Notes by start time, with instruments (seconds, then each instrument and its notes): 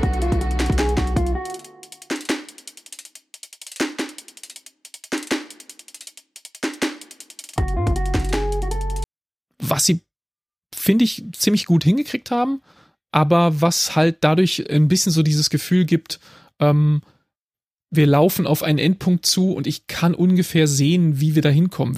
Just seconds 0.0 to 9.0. Already playing: string section D3 A3 B3 F#4
0.03 808-style bass B1, clean electric guitar F#4, kick, closed hi-hat
0.13 closed hi-hat
0.22 clean electric guitar F4, closed hi-hat
0.32 808-style bass B1, kick, closed hi-hat
0.41 clean electric guitar F#4, closed hi-hat
0.51 closed hi-hat
0.60 snare, closed hi-hat, open hi-hat
0.66 808-style bass B1, kick, closed hi-hat
0.72 closed hi-hat
0.78 clean electric guitar G#4, snare, closed hi-hat
0.89 closed hi-hat
0.97 808-style bass B1, clean electric guitar F#4, kick, snare, closed hi-hat
1.07 closed hi-hat
1.16 808-style bass B1, clean electric guitar F4, kick, closed hi-hat
1.27 closed hi-hat
1.35 clean electric guitar F#4
1.45 closed hi-hat
1.50 closed hi-hat
1.54 closed hi-hat
1.59 closed hi-hat
1.64 closed hi-hat
1.83 closed hi-hat
1.92 closed hi-hat
2.02 closed hi-hat
2.11 snare, closed hi-hat
2.16 closed hi-hat
2.21 closed hi-hat
2.25 closed hi-hat
2.29 snare, closed hi-hat
2.49 closed hi-hat
2.58 closed hi-hat
2.67 closed hi-hat
2.77 closed hi-hat
2.86 closed hi-hat
2.92 closed hi-hat
2.99 closed hi-hat
3.05 closed hi-hat
3.15 closed hi-hat
3.34 closed hi-hat
3.43 closed hi-hat
3.53 closed hi-hat
3.62 closed hi-hat, open hi-hat
3.67 closed hi-hat
3.72 closed hi-hat
3.76 closed hi-hat
3.80 snare, closed hi-hat
3.99 snare, closed hi-hat
4.09 closed hi-hat
4.18 closed hi-hat
4.28 closed hi-hat
4.37 closed hi-hat
4.43 closed hi-hat
4.50 closed hi-hat
4.56 closed hi-hat
4.66 closed hi-hat
4.85 closed hi-hat
4.94 closed hi-hat
5.04 closed hi-hat
5.13 snare, closed hi-hat
5.18 closed hi-hat
5.23 closed hi-hat
5.27 closed hi-hat
5.31 snare, closed hi-hat
5.50 closed hi-hat
5.60 closed hi-hat
5.70 closed hi-hat
5.79 closed hi-hat
5.88 closed hi-hat
5.94 closed hi-hat
6.01 closed hi-hat
6.07 closed hi-hat
6.17 closed hi-hat
6.36 closed hi-hat
6.45 closed hi-hat
6.55 closed hi-hat
6.64 snare, closed hi-hat
6.74 closed hi-hat
6.82 snare, closed hi-hat
7.01 closed hi-hat
7.11 closed hi-hat
7.20 closed hi-hat
7.30 closed hi-hat
7.39 closed hi-hat
7.44 closed hi-hat
7.49 closed hi-hat
7.53 closed hi-hat
7.58 808-style bass F#1, clean electric guitar F#4, kick, closed hi-hat
7.68 closed hi-hat
7.77 808-style bass A2, clean electric guitar F4
7.87 808-style bass F#1, kick, closed hi-hat
7.96 clean electric guitar F#4, closed hi-hat
8.06 closed hi-hat
8.14 808-style bass F#1, kick, snare, closed hi-hat
8.19 closed hi-hat
8.24 closed hi-hat
8.29 closed hi-hat
8.33 clean electric guitar G#4, snare, closed hi-hat
8.52 closed hi-hat
8.62 clean electric guitar F#4, closed hi-hat
8.71 clean electric guitar A4, closed hi-hat
8.81 closed hi-hat
8.90 closed hi-hat
8.96 closed hi-hat